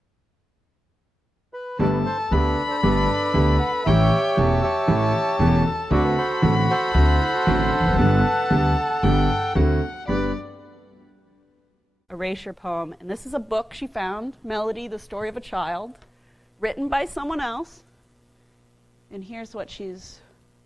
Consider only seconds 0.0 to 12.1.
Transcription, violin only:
1.80 A5
2.33 B5
3.87 G5
4.38 A5
5.91 B5
7.99 A5
9.04 G5
9.56 F#5
10.09 D5

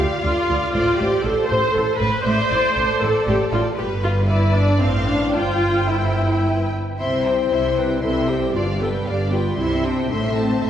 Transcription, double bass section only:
0.24 D2
0.49 D2
0.75 A1
1.00 A1
1.25 A1
1.50 A1
1.75 A1
2.00 A1
2.26 A1
2.51 A1
2.76 A1
3.02 A1
3.27 A1
3.53 A1
3.77 G1
4.82 A1
5.37 G1
7.00 C2
7.52 C2
8.04 C2
8.56 G1
9.07 G1
9.58 C2
10.12 A1
10.64 A1

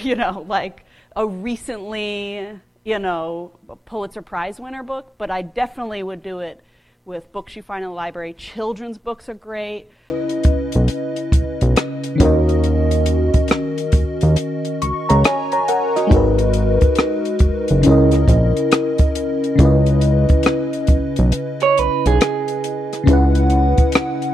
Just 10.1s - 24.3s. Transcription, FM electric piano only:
Already playing: C#3 C#4 E4 B4 D#5
12.15 D#3 C#4
12.20 F#4 A#4
12.25 D#5
14.82 C#6
15.09 C#5 A#5
15.25 G#5
15.53 C#5 A#5
15.68 A#4 F#5
15.96 F#4 D#5
16.07 G#3 D#4
16.12 F#4 A#4
16.16 B4
17.82 C#3 C#4
17.86 E4 A#4
17.91 D#5
19.56 C#3 C#4
19.60 E4 B4
19.65 D#5
23.04 C#3 C#4
23.08 E4 B4
23.13 F#5

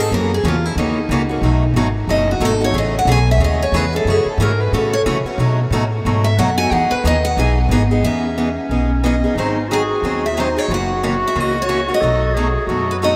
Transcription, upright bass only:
0.11 F#2
0.44 E2
0.76 D#2
1.09 C#2
1.41 B1
1.74 G#1
2.07 F#1
2.40 G#1
2.72 A1
3.05 B1
3.38 D#2
3.72 E2
4.05 F#2
4.25 muted upright bass stroke
4.38 G#2
4.72 A2
5.06 C#3
5.25 muted upright bass stroke
5.38 B2
5.71 A2
6.05 G#2
6.38 F#2
6.71 E2
6.91 muted upright bass stroke
7.04 D#2
7.37 B1
7.69 G#1
8.03 E2
8.69 B1
9.35 G#1
10.02 D#2
10.68 F#1
11.36 C#2
12.02 B1
12.67 F#2

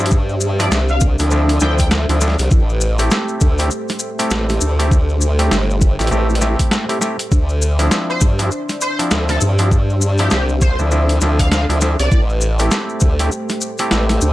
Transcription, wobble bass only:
Already playing: G2
0.71 C2
1.19 D2
1.61 D2
2.09 D2
2.39 C2
2.52 A1
3.42 D2
4.31 A1
4.62 D2
5.52 G1
6.00 A1
6.12 A1
7.32 D2
8.22 G2
9.12 D2
9.42 G2
10.32 C2
10.79 D2
11.22 D2
11.69 D2
12.00 C2
12.12 A1
13.02 D2
13.92 A1
14.22 D2

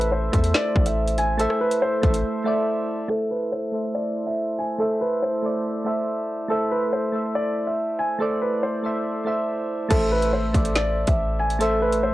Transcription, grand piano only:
0.12 C5
0.54 D5
0.86 E5
1.18 G#5
1.39 A4
1.61 B4
1.82 C5
2.46 E5
3.10 A4
3.31 B4
3.52 C5
3.95 D5
4.27 E5
4.59 G#5
4.80 A4
5.01 B4
5.22 C5
5.86 E5
6.50 A4
6.71 B4
6.93 C5
7.35 D5
7.67 E5
7.99 G#5
8.20 A4
8.42 B4
8.63 C5
9.27 E5
9.91 A4
10.12 B4
10.33 C5
10.76 D5
11.07 E5
11.39 G#5
11.61 A4
11.82 B4
12.03 C5

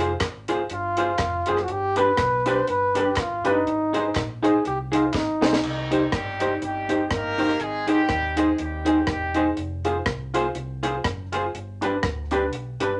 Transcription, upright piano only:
0.00 F4 G#4 C5
0.49 F4 G#4 C5
0.97 F4 G#4 C5
1.47 F4 G#4 C5
1.96 D4 G4 B4
2.46 D4 G4 B4
2.95 D4 G4 B4
3.45 D4 G4 B4
3.94 D#4 G#4 C5
4.43 D#4 G#4 C5
4.92 D#4 G#4 C5
5.42 D#4 G#4 C5
5.91 D#4 G4 C5
6.40 D#4 G4 C5
6.90 D#4 G4 C5
7.39 D#4 G4 C5
7.88 D#4 G#4 C5
8.37 D#4 G#4 C5
8.86 D#4 G#4 C5
9.35 D#4 G#4 C5
9.85 F4 G#4 C5
10.34 F4 G#4 C5
10.83 F4 G#4 C5
11.32 F4 G#4 C5
11.81 D4 G4 B4
12.31 D4 G4 B4
12.81 D4 G4 B4

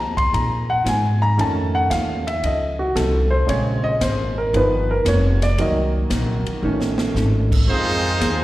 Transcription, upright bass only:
Already playing: D#2
0.34 A#2
0.85 G#2
1.38 F2
1.91 D#2
2.43 C#2
2.95 C2
3.48 A#1
4.01 G#1
4.53 G1
5.05 F1
5.58 C2
6.10 A#1
6.46 muted upright bass stroke
6.63 A1
7.15 G#1
7.68 F2
8.21 D#2

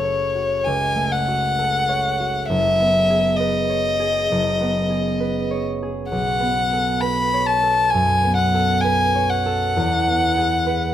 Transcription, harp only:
Already playing: F#1 A3 F#4 A4
0.05 C#5
0.36 F#4
0.66 C#2
0.96 A3
1.28 F#4
1.59 A4
1.89 C#5
2.20 F#4
2.50 F#1
2.80 B3
3.10 G#4
3.40 B4
3.70 C#5
4.00 G#4
4.32 F#1
4.61 B3
4.90 G#4
5.20 B4
5.51 C#5
5.82 G#4
6.12 B1
6.40 B3
6.73 A4
7.02 B4
7.34 C#5
7.62 A4
7.94 F#2
8.24 B3
8.54 A4
8.84 B4
9.15 C#5
9.46 A4
9.76 E2
10.08 B3
10.37 G#4
10.67 B4

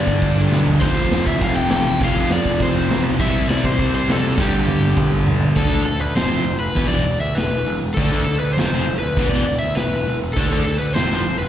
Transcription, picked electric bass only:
0.07 G1
0.22 G1
0.36 G1
0.51 B1
0.66 G1
0.82 F1
0.96 F1
1.11 F1
1.27 D2
1.41 F1
1.70 A1
2.00 F1
2.15 F1
2.29 F2
2.45 F1
2.60 F1
2.75 F1
2.88 A1
3.03 B1
3.20 C2
3.33 C2
3.48 C2
3.64 A1
3.79 C2
4.08 F2
4.38 G1
4.53 G1
4.67 G2
4.82 G1
4.97 G1
5.12 G1
5.27 B1
5.40 G1
5.56 D2
5.69 D2
5.85 D2
6.00 D2
6.15 F1
6.30 F1
6.45 F1
6.59 F1
6.77 E1
6.89 E1
7.05 E1
7.20 D2
7.35 E1
7.51 E1
7.66 E1
7.82 E1
7.98 D2
8.11 D2
8.27 D2
8.42 D2
8.57 F1
8.72 F1
8.87 F1
9.02 D2
9.17 E1
9.32 E1
9.47 E1
9.63 D2
9.77 E1
9.92 E1
10.08 E1
10.22 E1
10.36 D2
10.52 D2
10.67 D2
10.80 D2
10.96 F1
11.11 F1
11.25 F1
11.41 F1

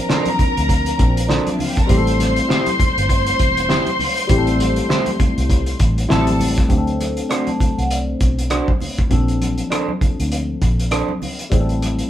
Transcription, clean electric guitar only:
0.09 D4 A4 C5
1.28 D4 A4 C5
2.49 E4 G4 C5
3.69 E4 G4 C5
4.89 E4 G4 C5
6.09 E4 G4 C5
7.29 D4 F#4 C5
8.50 D4 F#4 C5
9.70 D4 A4 C5
10.91 D4 A4 C5

